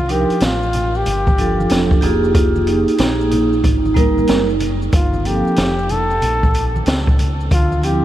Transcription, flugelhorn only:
0.00 0.12 F4 loud
0.11 0.44 G4 loud
0.43 0.98 F4 loud
0.96 2.04 G4 loud
4.95 5.28 F4 medium
5.26 5.92 G4 loud
5.91 6.87 A4 loud
7.53 7.86 F4 medium
7.85 8.04 G4 medium

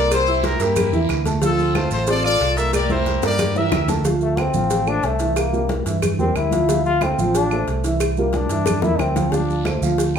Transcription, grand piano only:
0.00 0.22 A#3 medium
0.00 0.22 A#4 medium
0.00 0.22 A#5 medium
0.27 0.54 E4 medium
0.27 0.55 E5 medium
0.27 0.55 E6 medium
0.60 0.87 A#3 medium
0.60 0.87 A#4 medium
0.60 0.87 A#5 medium
0.92 1.20 E3 medium
0.92 1.20 E4 medium
0.92 1.20 E5 loud
1.25 1.39 A3 medium
1.25 1.39 A4 medium
1.25 1.40 A5 medium
1.42 1.69 F3 medium
1.42 1.69 F4 medium
1.42 1.69 F5 medium
1.75 2.02 A3 medium
1.75 2.02 A4 medium
1.75 2.02 A5 medium
2.07 2.21 C4 medium
2.07 2.21 C5 medium
2.07 2.21 C6 medium
2.23 2.51 F4 medium
2.23 2.51 F5 medium
2.23 2.51 F6 medium
2.56 2.84 A#3 medium
2.56 2.84 A#4 medium
2.56 2.84 A#5 medium
2.90 3.17 E4 medium
2.90 3.17 E5 medium
2.90 3.17 E6 medium
3.22 3.50 A#3 medium
3.22 3.50 A#4 medium
3.22 3.50 A#5 medium
3.55 3.83 E3 medium
3.55 3.83 E4 medium
3.55 3.83 E5 medium
3.88 4.02 A3 medium
3.88 4.02 A4 medium
3.88 4.02 A5 medium
4.05 4.32 F3 medium
4.05 4.32 F4 medium
4.05 4.32 F5 medium
4.37 4.51 A3 medium
4.37 4.51 A4 medium
4.37 4.52 C5 medium
4.54 4.81 F3 medium
4.54 4.82 F4 medium
4.54 4.82 F5 medium
4.87 5.14 A3 medium
4.87 5.14 A4 medium
4.87 5.14 C5 medium
5.20 5.47 E3 medium
5.20 5.47 E4 medium
5.20 5.48 E5 medium
5.53 5.80 G3 medium
5.53 5.80 G4 medium
5.53 5.80 A#4 medium
5.86 6.13 E3 loud
5.86 6.13 E4 loud
5.86 6.13 E5 medium
6.19 6.46 G3 medium
6.19 6.46 G4 medium
6.19 6.47 A#4 medium
6.52 6.66 F3 medium
6.52 6.66 F4 medium
6.52 6.66 F5 medium
6.69 6.96 F3 medium
6.69 6.96 F4 medium
6.69 6.96 F5 medium
7.02 7.16 A3 medium
7.02 7.16 A4 medium
7.02 7.16 C5 medium
7.18 7.45 F3 loud
7.18 7.46 F4 loud
7.18 7.46 F5 medium
7.52 7.79 A3 medium
7.52 7.79 A4 medium
7.52 7.79 C5 medium
7.84 8.11 E3 loud
7.84 8.12 E4 medium
7.84 8.12 E5 medium
8.18 8.45 G3 medium
8.18 8.45 G4 medium
8.18 8.45 A#4 medium
8.50 8.77 E3 medium
8.50 8.78 E4 loud
8.50 8.78 E5 loud
8.83 9.10 G3 medium
8.83 9.10 G4 medium
8.83 9.11 A#4 medium
9.16 9.30 F3 medium
9.16 9.30 F4 medium
9.16 9.30 F5 medium
9.33 9.60 F3 medium
9.33 9.60 F4 medium
9.33 9.60 F5 medium
9.66 9.79 A3 medium
9.66 9.79 A4 medium
9.66 9.79 C5 medium
9.83 10.09 F3 medium
9.83 10.10 F4 medium
9.83 10.10 F5 medium

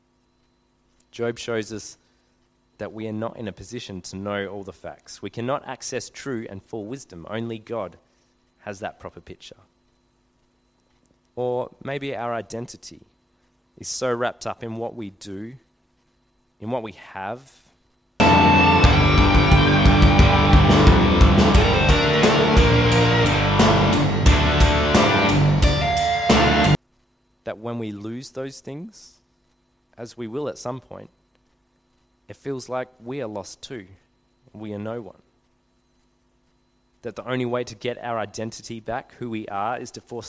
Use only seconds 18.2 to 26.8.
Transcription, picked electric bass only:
18.20 18.77 F2 medium
18.84 19.14 G1 medium
19.18 19.48 G1 medium
19.52 19.82 G1 loud
19.85 20.16 G1 medium
20.19 20.50 G1 medium
20.53 20.84 G1 medium
20.86 21.48 F2 medium
21.55 21.86 G1 medium
21.89 22.53 D2 medium
22.56 23.21 A#1 medium
23.24 23.88 G1 medium
23.93 24.24 G1 medium
24.26 24.90 D2 medium
24.95 25.26 G2 loud
25.29 25.60 G1 medium
26.31 26.62 D2 medium
26.64 26.75 G1 medium

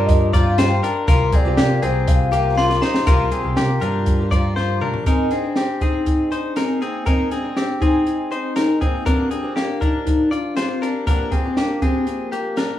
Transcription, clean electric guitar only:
0.00 0.31 D4 medium
0.00 0.30 A#4 medium
0.33 0.58 F4 medium
0.33 0.58 D5 medium
0.58 0.84 F4 medium
0.58 0.83 C5 medium
0.83 1.08 D4 medium
0.83 1.07 A#4 medium
1.08 1.33 F4 medium
1.08 1.33 A#4 loud
1.33 1.58 C4 soft
1.33 1.57 G#4 medium
1.57 1.83 A#3 medium
1.57 1.82 G4 medium
1.82 2.30 C4 medium
1.82 2.29 G#4 medium
2.32 2.57 A#3 medium
2.32 2.57 G4 medium
2.58 2.83 A#3 medium
2.58 2.82 F4 medium
2.82 3.07 D#4 medium
2.82 3.07 C5 medium
3.07 3.31 F4 medium
3.07 3.32 A#4 loud
3.32 3.57 C4 soft
3.32 3.56 G#4 medium
3.57 3.82 A#3 medium
3.57 3.82 G4 medium
3.81 4.29 D4 medium
3.81 4.28 A#4 medium
4.31 4.56 F4 soft
4.31 4.56 D5 medium
4.56 4.82 F4 medium
4.56 4.81 C5 medium
4.81 5.07 D4 medium
4.81 5.06 A#4 medium
5.07 5.32 D#4 medium
5.07 5.32 A#4 medium
5.31 5.56 C4 soft
5.31 5.56 G#4 medium
5.57 5.81 C4 medium
5.57 5.82 G4 medium
5.82 6.29 C4 soft
5.82 6.29 G#4 medium
6.32 6.56 D#4 soft
6.32 6.56 C5 medium
6.57 6.82 D#4 medium
6.57 6.81 A#4 medium
6.82 7.07 C4 medium
6.82 7.06 G#4 medium
7.06 7.32 D#4 medium
7.06 7.31 A#4 medium
7.32 7.56 C4 soft
7.32 7.57 G#4 medium
7.57 7.81 C4 medium
7.57 7.82 G4 medium
7.82 8.29 C4 medium
7.82 8.29 G#4 medium
8.32 8.56 D#4 soft
8.32 8.56 C5 medium
8.56 8.82 D#4 medium
8.56 8.81 A#4 medium
8.81 9.06 C4 medium
8.81 9.06 G#4 medium
9.06 9.31 D4 medium
9.06 9.30 A#4 medium
9.31 9.56 C4 soft
9.31 9.55 G#4 medium
9.56 9.82 A#3 medium
9.56 9.81 G4 medium
9.81 10.29 D4 medium
9.81 10.29 A#4 medium
10.31 10.56 F4 soft
10.31 10.56 D5 medium
10.57 10.82 F4 medium
10.57 10.82 C5 medium
10.82 11.07 D4 medium
10.82 11.06 A#4 medium
11.07 11.32 D4 medium
11.07 11.32 A#4 medium
11.31 11.57 C4 soft
11.31 11.57 G#4 medium
11.57 11.83 A#3 medium
11.57 11.82 G4 medium
11.82 12.30 C4 soft
11.82 12.29 G#4 medium
12.32 12.58 A#3 soft
12.32 12.57 G4 medium
12.57 12.79 D4 medium
12.57 12.79 A#4 medium

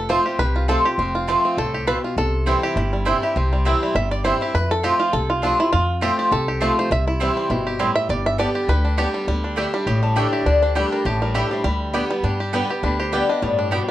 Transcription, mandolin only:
0.09 0.19 C4 medium
0.09 0.20 F4 medium
0.09 0.20 C5 medium
0.09 0.20 A5 medium
0.68 0.79 C4 medium
0.68 0.79 F4 medium
0.68 0.79 C5 medium
0.68 0.79 A5 loud
1.27 1.38 C4 medium
1.27 1.38 F4 medium
1.27 1.38 C5 medium
1.27 1.38 A5 loud
1.87 1.97 C4 medium
1.87 1.98 F4 loud
1.87 1.98 C5 loud
1.87 1.98 A5 medium
2.46 2.57 C4 medium
2.46 2.57 E4 medium
2.46 2.57 C5 medium
2.46 2.57 G5 loud
3.05 3.16 C4 medium
3.05 3.16 E4 medium
3.05 3.16 C5 medium
3.05 3.16 G5 loud
3.65 3.75 C4 medium
3.65 3.75 E4 medium
3.65 3.76 C5 medium
3.65 3.76 G5 medium
4.24 4.34 C4 medium
4.24 4.35 E4 medium
4.24 4.35 C5 medium
4.24 4.35 G5 medium
4.83 4.93 C4 medium
4.83 4.94 F4 medium
4.83 4.94 C5 medium
4.83 4.94 A5 medium
5.42 5.52 C4 medium
5.42 5.53 F4 loud
5.42 5.53 C5 medium
5.42 5.53 A5 loud
6.01 6.12 C4 medium
6.01 6.12 F4 medium
6.01 6.12 C5 medium
6.01 6.12 A5 loud
6.60 6.71 C4 loud
6.60 6.71 F4 medium
6.60 6.71 C5 medium
6.60 6.71 A5 loud
7.20 7.30 C4 medium
7.20 7.30 E4 medium
7.20 7.30 C5 loud
7.20 7.31 G5 medium
7.79 7.89 C4 medium
7.79 7.90 E4 medium
7.79 7.90 C5 loud
7.79 7.90 G5 loud
8.38 8.48 B3 medium
8.38 8.49 G4 loud
8.38 8.49 D5 medium
8.38 8.49 A5 medium
8.97 9.08 B3 medium
8.97 9.08 G4 loud
8.97 9.08 D5 loud
8.97 9.08 A5 loud
9.56 9.67 A3 medium
9.56 9.67 G4 medium
9.56 9.67 D5 medium
9.56 9.67 G5 medium
10.16 10.26 A3 medium
10.16 10.26 G4 medium
10.16 10.26 D5 loud
10.16 10.27 G5 loud
10.75 10.85 A3 medium
10.75 10.86 G4 medium
10.75 10.86 D5 medium
10.75 10.86 G5 loud
11.35 11.45 A3 medium
11.35 11.45 G4 medium
11.35 11.45 D5 medium
11.35 11.45 G5 medium
11.94 12.04 B3 medium
11.94 12.04 G4 medium
11.94 12.04 D5 medium
11.94 12.04 G5 medium
12.53 12.63 B3 medium
12.53 12.63 G4 medium
12.53 12.63 D5 medium
12.53 12.64 G5 loud
13.12 13.22 B3 medium
13.12 13.23 G4 medium
13.12 13.23 D5 loud
13.12 13.23 G5 medium
13.71 13.81 B3 medium
13.71 13.82 G4 medium
13.71 13.82 D5 medium
13.71 13.82 G5 loud

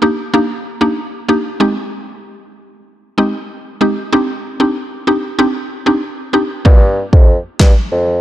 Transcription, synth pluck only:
0.02 0.20 A#3 medium
0.02 0.20 D4 medium
0.02 0.20 D#4 medium
0.02 0.20 G4 medium
0.34 0.52 A#3 medium
0.34 0.52 D4 medium
0.34 0.52 D#4 medium
0.34 0.52 G4 loud
0.81 0.99 A#3 medium
0.81 0.99 D4 medium
0.81 0.99 D#4 medium
0.81 0.99 G4 medium
1.28 1.47 A#3 medium
1.28 1.47 D4 medium
1.28 1.47 D#4 medium
1.28 1.47 G4 medium
1.60 2.18 G#3 medium
1.60 2.18 C4 medium
1.60 2.18 D#4 medium
1.60 2.19 G4 medium
3.18 3.36 G#3 medium
3.18 3.36 C4 medium
3.18 3.36 D#4 medium
3.18 3.36 G4 medium
3.81 3.99 G#3 medium
3.81 3.99 C4 medium
3.81 3.99 D#4 medium
3.81 3.99 G4 medium
4.13 4.31 C4 medium
4.13 4.31 D4 medium
4.13 4.31 D#4 medium
4.13 4.31 G4 loud
4.60 4.78 C4 medium
4.60 4.78 D4 medium
4.60 4.78 D#4 medium
4.60 4.78 G4 medium
5.07 5.25 C4 medium
5.07 5.26 D4 medium
5.07 5.26 D#4 medium
5.07 5.26 G4 medium
5.39 5.57 C4 medium
5.39 5.57 D4 medium
5.39 5.57 D#4 medium
5.39 5.57 G4 loud
5.86 6.04 C4 medium
5.86 6.05 D4 medium
5.86 6.05 D#4 medium
5.86 6.05 G4 medium
6.33 6.52 C4 medium
6.33 6.52 D4 medium
6.33 6.52 D#4 medium
6.33 6.52 G4 medium
6.65 7.23 A#3 medium
6.65 7.23 D4 medium
6.65 7.23 F4 medium
6.65 7.24 G4 loud

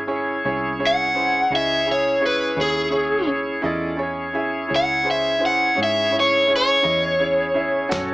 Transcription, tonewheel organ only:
0.00 3.62 E4 medium
0.00 3.62 G#4 medium
0.00 3.62 C#5 medium
3.66 4.01 F4 medium
3.66 4.01 A4 medium
3.66 4.01 D5 medium
4.02 7.90 E4 medium
4.02 7.89 G#4 medium
4.02 7.90 C#5 medium
7.94 8.13 C#4 medium
7.94 8.13 F#4 medium
7.94 8.13 A4 medium
7.94 8.13 C#5 medium

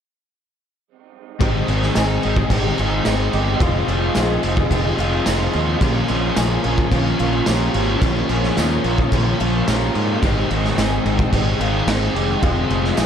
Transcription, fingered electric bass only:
1.41 1.61 G#1 medium
1.68 1.89 G#1 medium
1.97 2.17 G#1 medium
2.25 2.45 G#1 medium
2.50 2.70 G#1 medium
2.79 2.99 G#1 medium
3.06 3.26 G#1 medium
3.34 3.54 G1 medium
3.60 3.81 F1 loud
3.88 4.09 F1 medium
4.17 4.37 A#1 loud
4.44 4.64 F1 medium
4.71 4.91 F1 medium
4.99 5.19 F1 medium
5.27 5.47 F1 medium
5.55 5.75 D#2 medium
5.81 6.01 A#1 medium
6.10 6.30 A#1 medium
6.37 6.57 A#1 loud
6.65 6.85 A#1 loud
6.91 7.12 A#1 medium
7.20 7.40 A#1 loud
7.47 7.67 A#1 medium
7.75 7.95 G#1 medium
8.02 8.22 A#1 medium
8.29 8.50 A#1 medium
8.58 8.78 D#2 loud
8.84 9.05 A#1 medium
9.12 9.32 A#1 medium
9.40 9.60 A#1 medium
9.68 9.88 A#1 medium
9.95 10.15 G#2 medium
10.23 10.43 G#1 medium
10.51 10.71 G#1 medium
10.78 10.98 G#1 medium
11.05 11.25 G#1 loud
11.33 11.53 G#1 medium
11.59 11.80 G#1 loud
11.87 12.07 G#1 medium
12.14 12.35 F1 medium
12.43 12.63 F1 medium
12.71 12.91 F1 medium
12.98 13.05 A#1 medium

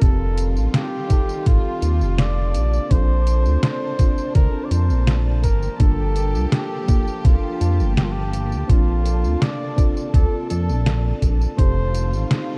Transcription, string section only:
0.02 2.52 D#3 medium
0.02 2.52 G3 medium
0.02 2.53 F4 medium
0.02 12.57 A5 medium
2.54 5.41 C3 medium
2.54 11.54 A#3 medium
2.54 5.41 D4 medium
5.44 8.66 F3 medium
5.44 8.66 G4 medium
8.69 11.55 C3 medium
8.69 11.55 D4 medium
11.58 12.57 D#3 medium
11.58 12.57 G3 medium
11.58 12.57 F4 medium

